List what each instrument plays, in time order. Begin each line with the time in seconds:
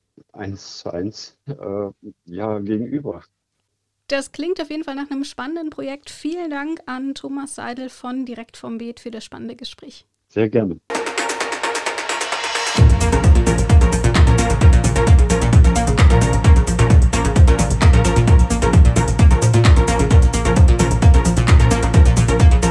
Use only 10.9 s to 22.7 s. Already playing: riser
10.95 synth arpeggio sound A#2, synth stab F3 C#4 A#4, kick, snare, closed hi-hat, mid tom, shaker
11.06 snare, closed hi-hat, shaker
11.18 synth arpeggio sound A#2, synth stab F3 C#4 A#4, snare, open hi-hat
11.29 snare, closed hi-hat, shaker
11.40 synth arpeggio sound A#2, synth stab F3 C#4 A#4, kick, snare, closed hi-hat, shaker
11.52 snare, closed hi-hat, shaker
11.63 synth arpeggio sound A#2, synth stab F3 C#4 A#4, snare, open hi-hat, mid tom
11.75 snare, closed hi-hat, shaker
11.86 synth arpeggio sound A#2, synth stab F3 C#4 A#4, kick, snare, closed hi-hat, reverse cymbal, shaker
11.98 snare, closed hi-hat, shaker
12.09 synth arpeggio sound A#2, synth stab F3 C#4 A#4, snare, open hi-hat
12.21 snare, closed hi-hat, shaker
12.32 synth arpeggio sound A#2, synth stab F3 C#4 A#4, kick, snare, closed hi-hat, mid tom, shaker
12.44 snare, closed hi-hat, shaker
12.55 synth arpeggio sound A#2, synth stab F3 C#4 A#4, snare, open hi-hat
12.67 snare, closed hi-hat, shaker
12.78 synth arpeggio sound A#2, synth stab F3 C#4 A#4, kick, closed hi-hat, mid tom, sub drop, shaker
12.90 analog synth bass A#1, closed hi-hat, shaker
13.01 analog synth bass A#1, synth arpeggio sound A#3, open hi-hat, shaker
13.12 analog synth bass A#1, synth arpeggio sound C#3, synth stab F3 C#4 A#4, closed hi-hat, shaker
13.24 synth arpeggio sound F3, kick, closed hi-hat, shaker
13.35 analog synth bass A#1, synth arpeggio sound A#2, closed hi-hat
13.46 analog synth bass A#1, synth arpeggio sound A#2, synth stab F3 C#4 A#4, open hi-hat, mid tom, shaker
13.58 analog synth bass A#1, closed hi-hat, shaker
13.69 synth arpeggio sound A#3, kick, closed hi-hat, shaker
13.81 analog synth bass A#1, synth arpeggio sound C#3, synth stab F3 C#4 A#4, closed hi-hat, shaker
13.92 analog synth bass A#1, synth arpeggio sound F3, open hi-hat, shaker
14.04 analog synth bass A#1, synth arpeggio sound A#2, closed hi-hat, shaker
14.15 synth arpeggio sound A#2, kick, clap, closed hi-hat, mid tom, shaker
14.27 analog synth bass A#2, synth stab F3 C#4 A#4, closed hi-hat, shaker
14.38 analog synth bass A#1, synth stab F3 C#4 A#4, synth arpeggio sound A#3, open hi-hat, shaker
14.50 analog synth bass A#1, synth arpeggio sound C#3, closed hi-hat, shaker
14.61 synth stab F3 C#4 A#4, synth arpeggio sound F3, kick, closed hi-hat, shaker
14.73 analog synth bass A#1, synth arpeggio sound A#2, closed hi-hat, shaker
14.84 analog synth bass A#1, synth arpeggio sound A#2, open hi-hat, mid tom, shaker
14.96 analog synth bass A#1, synth stab F3 C#4 A#4, closed hi-hat, shaker
15.07 synth arpeggio sound A#3, kick, closed hi-hat, shaker
15.18 analog synth bass A#1, synth arpeggio sound C#3, closed hi-hat
15.30 analog synth bass A#1, synth stab F3 C#4 A#4, synth arpeggio sound F3, open hi-hat, shaker
15.41 analog synth bass A#1, synth arpeggio sound A#2, closed hi-hat, shaker
15.53 synth arpeggio sound A#2, kick, closed hi-hat, mid tom, shaker
15.64 analog synth bass A#1, synth stab F3 C#4 A#4, closed hi-hat, shaker
15.76 analog synth bass A#1, synth arpeggio sound A#3, open hi-hat, shaker
15.87 analog synth bass A#1, synth arpeggio sound C#3, closed hi-hat, shaker
15.99 synth arpeggio sound F3, kick, clap, closed hi-hat, shaker
16.10 synth arpeggio sound A#2, analog synth bass A#2, synth stab F3 C#4 A#4, closed hi-hat, shaker
16.21 analog synth bass A#1, synth arpeggio sound A#2, synth stab F3 C#4 A#4, open hi-hat, mid tom, shaker
16.33 analog synth bass A#1, closed hi-hat, shaker
16.44 synth stab F3 C#4 A#4, synth arpeggio sound A#3, kick, closed hi-hat, shaker
16.56 analog synth bass A#1, synth arpeggio sound C#3, closed hi-hat, shaker
16.67 analog synth bass A#1, synth arpeggio sound F3, open hi-hat, shaker
16.79 analog synth bass A#1, synth arpeggio sound A#2, synth stab F3 C#4 A#4, closed hi-hat, shaker
16.90 synth arpeggio sound A#2, kick, closed hi-hat, mid tom, shaker
17.02 analog synth bass A#1, closed hi-hat
17.13 analog synth bass A#1, synth stab F3 C#4 A#4, synth arpeggio sound A#3, open hi-hat, shaker
17.25 analog synth bass A#1, synth arpeggio sound C#3, closed hi-hat, shaker
17.36 synth arpeggio sound F3, kick, closed hi-hat, shaker
17.47 analog synth bass A#1, synth arpeggio sound A#2, synth stab F3 C#4 A#4, closed hi-hat, shaker
17.59 analog synth bass A#1, synth arpeggio sound A#2, open hi-hat, mid tom, shaker
17.70 analog synth bass A#1, closed hi-hat, shaker
17.82 synth arpeggio sound A#3, kick, clap, closed hi-hat, shaker
17.93 analog synth bass A#2, synth arpeggio sound C#3, synth stab F3 C#4 A#4, closed hi-hat, shaker
18.05 analog synth bass A#1, synth arpeggio sound F3, synth stab F3 C#4 A#4, open hi-hat, shaker
18.16 analog synth bass A#1, synth arpeggio sound A#2, closed hi-hat, shaker
18.27 synth arpeggio sound A#2, synth stab F3 C#4 A#4, kick, closed hi-hat, mid tom, shaker
18.39 analog synth bass A#1, closed hi-hat, shaker
18.50 analog synth bass A#1, synth arpeggio sound A#3, open hi-hat, shaker
18.62 analog synth bass A#1, synth arpeggio sound C#3, synth stab F3 C#4 A#4, closed hi-hat, shaker
18.73 synth arpeggio sound F3, kick, closed hi-hat, shaker
18.85 analog synth bass A#1, synth arpeggio sound A#2, closed hi-hat
18.96 analog synth bass A#1, synth arpeggio sound A#2, synth stab F3 C#4 A#4, open hi-hat, mid tom, shaker
19.08 analog synth bass A#1, closed hi-hat, shaker
19.19 synth arpeggio sound A#3, kick, closed hi-hat, shaker
19.31 analog synth bass A#1, synth arpeggio sound C#3, synth stab F3 C#4 A#4, closed hi-hat, shaker
19.42 analog synth bass A#2, synth arpeggio sound F3, open hi-hat, shaker
19.54 synth arpeggio sound A#2, analog synth bass A#2, closed hi-hat, shaker
19.65 synth arpeggio sound A#2, kick, clap, closed hi-hat, mid tom, shaker
19.76 analog synth bass A#1, synth stab F3 C#4 A#4, closed hi-hat, shaker
19.88 analog synth bass A#1, synth stab F3 C#4 A#4, synth arpeggio sound A#3, open hi-hat, shaker
19.99 analog synth bass A#1, synth arpeggio sound C#3, closed hi-hat, shaker
20.11 synth arpeggio sound A#2, synth stab F3 C#4 A#4, kick, closed hi-hat, mid tom, shaker
20.22 analog synth bass A#1, closed hi-hat, shaker
20.34 analog synth bass A#1, synth arpeggio sound A#3, open hi-hat, shaker
20.45 analog synth bass A#1, synth arpeggio sound C#3, synth stab F3 C#4 A#4, closed hi-hat, shaker
20.56 synth arpeggio sound F3, kick, closed hi-hat, shaker
20.68 analog synth bass A#1, synth arpeggio sound A#2, closed hi-hat
20.79 analog synth bass A#1, synth arpeggio sound A#2, synth stab F3 C#4 A#4, open hi-hat, mid tom, shaker
20.91 analog synth bass A#1, closed hi-hat, shaker
21.02 synth arpeggio sound A#3, kick, closed hi-hat, shaker
21.14 analog synth bass A#1, synth arpeggio sound C#3, synth stab F3 C#4 A#4, closed hi-hat, shaker
21.25 analog synth bass A#1, synth arpeggio sound F3, open hi-hat, shaker
21.37 analog synth bass A#1, synth arpeggio sound A#2, closed hi-hat, shaker
21.48 synth arpeggio sound A#2, kick, clap, closed hi-hat, mid tom, shaker
21.60 analog synth bass A#2, synth stab F3 C#4 A#4, closed hi-hat, shaker
21.71 analog synth bass A#1, synth stab F3 C#4 A#4, synth arpeggio sound A#3, open hi-hat, shaker
21.83 analog synth bass A#1, synth arpeggio sound C#3, closed hi-hat, shaker
21.94 synth stab F3 C#4 A#4, synth arpeggio sound F3, kick, closed hi-hat, shaker
22.05 analog synth bass A#1, synth arpeggio sound A#2, closed hi-hat, shaker
22.17 analog synth bass A#1, synth arpeggio sound A#2, open hi-hat, mid tom, shaker
22.28 analog synth bass A#1, synth stab F3 C#4 A#4, closed hi-hat, shaker
22.40 synth arpeggio sound A#3, kick, closed hi-hat, shaker
22.51 analog synth bass A#1, synth arpeggio sound C#3, closed hi-hat
22.63 analog synth bass A#1, synth arpeggio sound F3, synth stab F3 C#4 A#4, open hi-hat, shaker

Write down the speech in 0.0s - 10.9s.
eins zu eins äh, ja, gegenüber. Das klingt auf jeden Fall nach einem spannenden Projekt. Vielen Dank an Thomas Seidel von Direkt vom Beet für das spannende Gespräch. Sehr gerne.